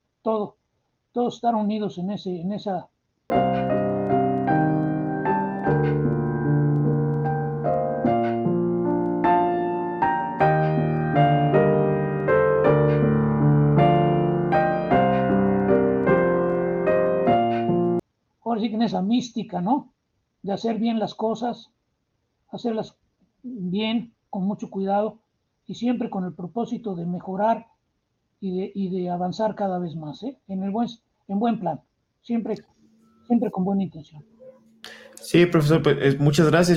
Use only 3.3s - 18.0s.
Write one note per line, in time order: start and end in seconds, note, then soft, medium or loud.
3.32 5.62 C2 soft
3.32 4.45 C5 soft
3.32 3.72 F5 medium
3.69 5.23 G2 soft
3.69 4.06 D#5 medium
4.10 5.62 C3 soft
4.10 4.50 F5 medium
4.47 5.62 D#3 soft
4.47 5.28 G5 medium
5.25 5.65 G3 soft
5.25 5.66 A5 medium
5.64 8.01 D2 medium
5.64 7.21 A#4 soft
5.64 7.19 G5 soft
6.05 7.60 A#2 soft
6.45 8.01 D3 soft
6.85 8.01 A#3 soft
7.25 7.62 G5 soft
7.64 8.02 C5 soft
7.64 8.06 D#5 soft
7.64 8.02 F5 soft
8.04 10.35 A#2 medium
8.04 9.20 D5 soft
8.04 9.24 F5 medium
8.45 9.97 F3 soft
8.85 10.35 D4 soft
9.24 10.35 F4 soft
9.24 9.98 F5 medium
9.24 9.97 A5 medium
10.02 10.36 G5 medium
10.02 10.37 A#5 medium
10.40 12.62 D#2 medium
10.40 11.11 D#5 medium
10.40 11.11 G5 medium
10.77 12.24 A#2 soft
11.13 12.61 D3 soft
11.13 11.50 D5 soft
11.13 11.54 F5 medium
11.53 12.62 G3 medium
11.53 12.25 A#4 medium
11.53 12.31 D#5 medium
12.28 12.63 A4 soft
12.28 12.63 C5 medium
12.64 14.88 D2 medium
12.64 13.73 A#4 medium
12.64 13.78 D5 medium
13.02 14.49 A2 soft
13.40 14.88 D3 soft
13.77 14.88 F3 medium
13.77 14.50 D5 medium
13.77 14.56 F5 medium
14.52 14.89 D#5 medium
14.52 14.88 G5 medium
14.91 17.23 C2 medium
14.91 15.66 C5 medium
14.91 15.71 F5 medium
15.29 16.83 G2 soft
15.68 17.23 C3 soft
15.68 16.06 A#4 medium
15.68 16.09 D5 medium
16.07 17.24 F3 soft
16.07 16.84 G4 medium
16.07 16.86 C5 medium
16.87 17.25 C5 soft
16.87 17.28 D#5 medium
17.27 18.00 A#2 medium
17.27 18.00 D5 medium
17.27 18.00 F5 medium
17.68 18.00 F3 soft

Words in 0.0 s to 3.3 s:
Todo, todos estar unidos en, ese, en esa,